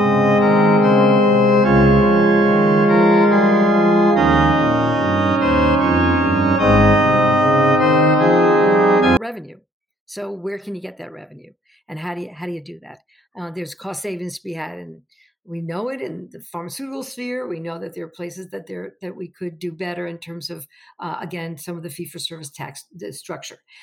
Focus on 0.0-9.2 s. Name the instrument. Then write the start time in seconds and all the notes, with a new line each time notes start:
pipe organ
Already playing: G#3 C4 D#5
0.00 C#3
0.41 D#3 A#4
0.82 C#3 C5
1.24 C3
1.64 C#2 C#3 G#3 F4 C#5
2.05 F3
2.48 D#3
2.89 F3 A#4
3.30 G3 G#4
3.72 F3
4.15 D#2 D#3 C#4 D#4 D#5
4.58 A#2
4.99 G2
5.41 D#2 C5
5.80 F2 C#5
6.20 G2
6.59 G#1 G#2 C4 D#4 D#5
7.00 C3
7.40 C#3
7.80 D#3 C5
8.19 F3 G#4
8.60 G3
9.02 F2 F3 C4 F4 G#5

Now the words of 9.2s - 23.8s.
revenue. So where can you get that revenue, and how do you how do you do that? Uh, there's cost savings to be had in we know it in the pharmaceutical sphere. We know that there are places that there that we could do better in terms of, uh, again, some of the fee for service tax structure